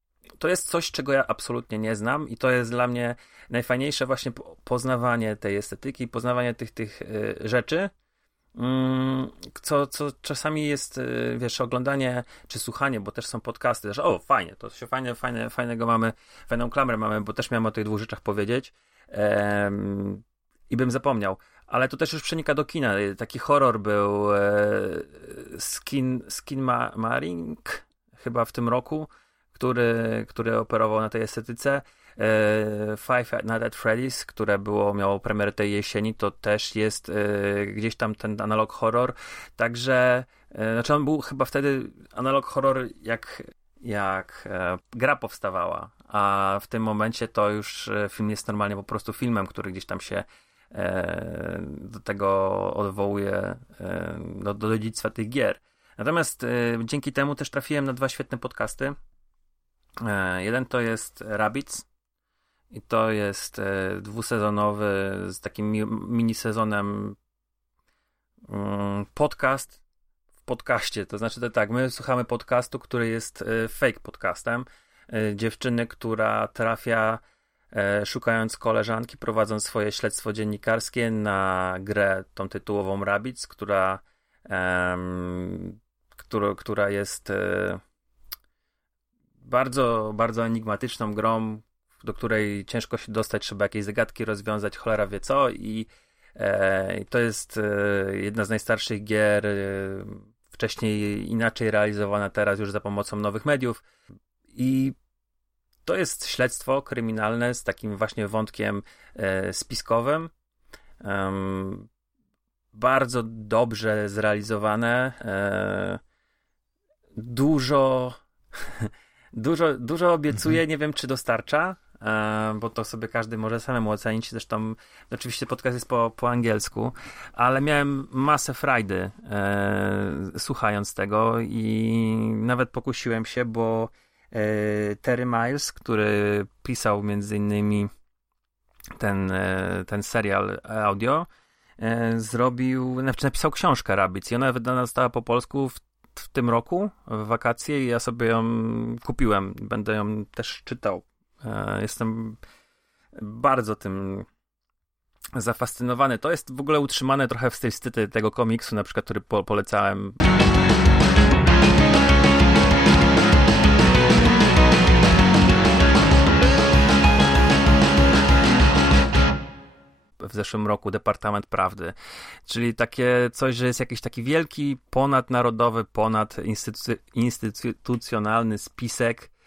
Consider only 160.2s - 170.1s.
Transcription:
<<
  \new Staff \with { instrumentName = "Lead electric guitar" } { \time 4/4 \key des \mixolydian \tempo 4 = 194 <ges ges'>8 <ges ges'>2~ <ges ges'>8 <aes aes'>8 <ges ges'>8 | <f f'>8 <f f'>8 <ees' ees''>8 <des' des''>8 <des' des''>8 <des' des''>8 <f f'>8 <des' des''>8~ | <des' des''>8 <f f'>8 <f f'>4 r4 <aes aes'>8 <ges ges'>8 | <ces' ces''>8 <bes bes'>4 <aes aes'>16 <ges ges'>16 <ees' ees''>8 <f f'>4. |
<ges ges'>4 <ges ges'>4 <des' des''>4. r8 | <des' des''>2 <aes' aes''>8 <aes' aes''>4 <des' des''>8~ | <des' des''>2. r4 | r1 | }
  \new Staff \with { instrumentName = "Overdriven electric guitar" } { \clef bass \time 4/4 \key des \mixolydian <ges, des ges>4 <ges, des ges>4. <ges, des ges>4 r8 | <des aes des'>4. <des aes des'>4. <des aes des'>4 | <des aes des'>4. <des aes des'>4. <des aes des'>8 <ces ges ces'>8~ | <ces ges ces'>4 <ces ges ces'>4. <ces ges ces'>4 <ges, des ges>8~ |
<ges, des ges>4 <ges, des ges>4 <des aes des'>4. <des aes des'>8 | <des aes des'>8 <des aes des'>8 <des aes des'>8 <des aes des'>8 <des aes des'>8 <des aes des'>8 <des aes des'>8 <des aes des'>8 | <des aes des'>8 <des aes des'>8 <des aes des'>8 <des aes des'>8 <des aes des'>8 <des aes des'>8 <des aes des'>8 <des aes des'>8 | <des aes des'>16 r8 <des aes des'>8 r2 r8. | }
  \new Staff \with { instrumentName = "Distorted electric guitar" } { \clef bass \time 4/4 \key des \mixolydian r1 | <des f aes des'>2~ <des f aes des'>8 <des f aes des'>8 <des f aes des'>4 | <des f aes des'>2~ <des f aes des'>8 <des f aes des'>8 <des f aes des'>8 <ces ges ces' ees'>8~ | <ces ges ces' ees'>2 <ces ges ces' ees'>8 <ces ges ces' ees'>4 <ges, des ges bes des'>8~ |
<ges, des ges bes des'>2 <des f aes des'>2 | <des f aes des'>8 <des f aes des'>8 <des f aes des'>8 <des f aes des'>8 <des f aes des'>8 <des f aes des'>8 <des f aes des'>8 <des f aes des'>8 | <des f aes des'>8 <des f aes des'>8 <des f aes des'>8 <des f aes des'>8 <des f aes des'>8 <des f aes des'>8 <des f aes des'>8 <des f aes des'>8 | <des f aes des'>16 r8 <des f aes des'>8 r2 r8. | }
  \new Staff \with { instrumentName = "Picked electric bass" } { \clef bass \time 4/4 \key des \mixolydian ges,,8 ges,,8 ges,,8 des,8 ges,,8 des,8 ges,,8 c,8 | des,8 des,8 des,8 des,8 des,8 des,8 des,8 des,8 | des,8 des,8 des,8 aes,8 des,8 aes,,8 des,8 ces,8 | ces,8 ces,8 ces,8 ces,8 ces,8 ces,8 ces,8 ges,,8 |
ges,,8 ges,,8 ges,,8 des,8 des,8 aes,,8 des,8 des,8 | des,4 des,8 des,8 des,8 des,8 des,8 des,8 | des,8 des,8 des,8 des,8 des,8 ces8 des,8 des,8 | des,16 r8 des,8 r2 r8. | }
  \new DrumStaff \with { instrumentName = "Drums" } \drummode { \time 4/4 <cymc bd>8 sn16 bd16 <cymc bd>8 sn8 <cymc bd>8 sn8 <bd sn>8 tomfh8 | <cymc bd>8 sn16 bd16 <cymc bd>8 sn8 <cymc bd>8 sn8 <cymc bd>8 sn16 bd16 | <cymc bd>8 sn16 bd16 <cymc bd>8 sn8 <cymc bd>8 sn8 <cymc bd>8 sn16 bd16 | <cymc bd>8 sn16 bd16 <cymc bd>8 sn8 <cymc bd>8 sn8 <cymc bd>8 sn16 bd16 |
<cymc bd>8 sn16 bd16 <cymc bd>8 sn8 <cymc bd>8 sn8 <bd sn>8 tomfh8 | <cymc bd>8 sn8 <hho bd>8 sn8 <hho bd>8 sn8 <hho bd>8 sn8 | <hho bd>8 sn8 <hho bd>8 sn8 <hho bd>8 sn8 <bd sn>8 sn8 | <bd sn>8. <cymc bd>16 r4 r4 r4 | }
>>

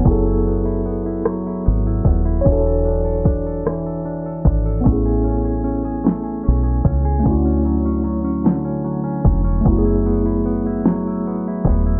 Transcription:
<<
  \new Staff \with { instrumentName = "Tine electric piano" } { \time 6/8 \key fis \minor \tempo 4. = 50 <b e' gis' a'>2. | <d' fis' a' cis''>2. | <b cis' e' gis'>2. | <a cis' e' fis'>2. |
<a b e' fis' gis'>2. | }
  \new Staff \with { instrumentName = "Clean electric guitar" } { \time 6/8 \key fis \minor fis16 e'16 b16 e'16 b16 e'16 fis16 e'16 b16 e'16 b16 e'16 | e16 a'16 d'16 a'16 d'16 a'16 e16 a'16 d'16 a'16 d'16 a'16 | a16 gis'16 cis'16 gis'16 cis'16 gis'16 a16 gis'16 cis'16 gis'16 cis'16 gis'16 | d16 cis'16 fis16 cis'16 fis16 cis'16 d16 cis'16 fis16 cis'16 fis16 cis'16 |
fis16 e'16 b16 e'16 b16 e'16 fis16 e'16 b16 e'16 b16 e'16 | }
  \new Staff \with { instrumentName = "Fingered electric bass" } { \clef bass \time 6/8 \key fis \minor fis,,2 gis,,8 dis,,8 | e,,2~ e,,8 gis,,8 | a,,2 b,,8 cis,8 | d,2~ d,8 eis,,8 |
fis,,2 gis,,8 dis,,8 | }
  \new DrumStaff \with { instrumentName = "Drums" } \drummode { \time 6/8 <hh bd>8 hh8 hh8 <hh ss>8 hh8 <hh bd>8 | <hh bd>8 hh8 <hh bd>8 <hh ss>8 hh8 <hh bd>8 | <hh bd>8 hh8 hh8 <hh sn>8 hh8 <hh bd>8 | <hh bd>8 hh8 hh8 <hh sn>8 hh8 <hh bd>8 |
<hh bd>8 hh8 hh8 <hh sn>8 hh8 <hh bd>8 | }
>>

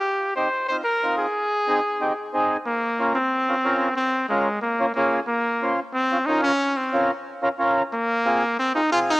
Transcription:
<<
  \new Staff \with { instrumentName = "Accordion" } { \time 4/4 \key bes \dorian \tempo 4 = 183 r4 <c' ees' g'>8 r8 <c' ees' f'>8 r8 <c' ees' f'>8 r8 | r4 <c' ees' aes'>8 r8 <c' ees' g'>8 r8 <c' ees' aes'>8 r8 | r4 <des' f' bes'>8 r4 <des' f' bes'>8 <des' f' bes'>8 r8 | r4 <des' f' bes'>8 r4 <des' f' bes'>8 <des' f' aes'>8 r8 |
r4 <des' f' c''>8 r4 <des' f' des''>8 <des' f' bes'>8 r8 | r4 <des' f' bes'>8 r4 <des' f' bes'>8 <des' f' bes'>8 r8 | r4 <c' f' aes'>8 r4 <c' f' aes'>8 <c' f' aes'>8 r8 | }
  \new Staff \with { instrumentName = "Trumpet" } { \time 4/4 \key bes \dorian g'4 c''4 c''8 bes'4 aes'8~ | aes'2.~ aes'8 r8 | bes4. c'2~ c'8 | c'4 aes4 bes4 bes8. r16 |
bes4. r8 c'4 ees'8 des'8~ | des'8 c'4 r2 r8 | bes2 c'8 ees'8 f'8 ees'8 | }
>>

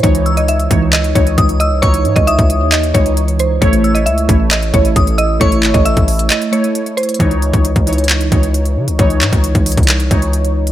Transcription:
<<
  \new Staff \with { instrumentName = "Synth bell" } { \time 4/4 \key cis \minor \tempo 4 = 134 r8 e'''2~ e'''8 dis'''8 e'''8 | cis'''4 dis'''2. | r8 e'''2~ e'''8 dis'''8 e'''8 | cis'''4 e'''4 r2 |
r1 | r1 | }
  \new Staff \with { instrumentName = "Synth pluck" } { \time 4/4 \key cis \minor cis''8. dis''16 e''4 dis''8 cis''4 dis''8 | cis''8. dis''16 e''4 dis''8 cis''4 bis'8 | cis''8. dis''16 e''4 dis''8 cis''4 dis''8 | cis''8. dis''16 e''4 dis''8 cis''4 bis'8 |
r1 | r1 | }
  \new Staff \with { instrumentName = "Synth keys" } { \time 4/4 \key cis \minor <e dis' cis''>8 r16 <e dis' cis''>8 r16 <e dis' cis''>8. r16 <e dis' cis''>4~ <e dis' cis''>16 r16 | <e dis' cis''>4. r4 <e dis' cis''>4~ <e dis' cis''>16 r16 | <a e' cis''>8 r16 <a e' cis''>8 r16 <a e' cis''>8. r16 <a e' cis''>4~ <a e' cis''>16 r16 | <a e' cis''>4. r4 <a e' cis''>4~ <a e' cis''>16 r16 |
<e dis' cis''>8 r16 <e dis' cis''>8 r16 <e dis' cis''>8. r16 <e dis' cis''>4~ <e dis' cis''>16 r16 | <e dis' cis''>4. r4 <e dis' cis''>4~ <e dis' cis''>16 r16 | }
  \new Staff \with { instrumentName = "808-style bass" } { \clef bass \time 4/4 \key cis \minor cis,4. cis,4 cis,8 cis,8. bis,,16 | cis,8 gis,16 cis,8 cis,8 dis,8. cis,4. | a,,4 cis,8 a,,4 a,,8 a,,4 | a,,8 gis,,16 a,,8 a,,8. r2 |
cis,8. cis,8 cis,4~ cis,16 cis,4 cis16 cis,16 | cis,8 gis,16 cis,8 cis,8 bis,,8. cis,4. | }
  \new DrumStaff \with { instrumentName = "Drums" } \drummode { \time 4/4 <hh bd>16 hh16 hh16 hh16 hh16 hh16 <hh bd>8 <hc hh>16 hh16 <hh bd>16 hh16 <hh bd>16 hh16 hh8 | <hh bd>16 hh16 hh16 <hh bd>16 hh16 <hh bd>16 hh8 <hc hh>16 hh16 <hh bd>16 hh16 hh16 hh16 hh8 | <hh bd>16 hh16 hh16 hh16 hh16 hh16 <hh bd>8 <hc hh>16 hh16 <hh bd>16 hh16 <hh bd>16 hh16 hh8 | <hh bd>16 hh16 <hc hh>16 <hh bd>16 hh16 <hh bd>16 <hh hho>16 hh16 <hc hh>16 hh16 hh16 hh16 hh16 hh16 hh32 hh32 hh32 hh32 |
<hh bd>16 hh16 hh16 <hh bd>16 hh16 <hh bd>16 hh32 hh32 hh32 hh32 <hc hh>16 hh16 <hh bd>16 hh16 hh16 hh8 hh16 | <hh bd>16 hh16 <hc hh>16 <hh bd>16 hh16 <hh bd>16 <hh hho>32 hh32 <hh bd>32 hh32 <hc hh>16 hh16 <hh bd>16 hh16 hh16 hh8 hh16 | }
>>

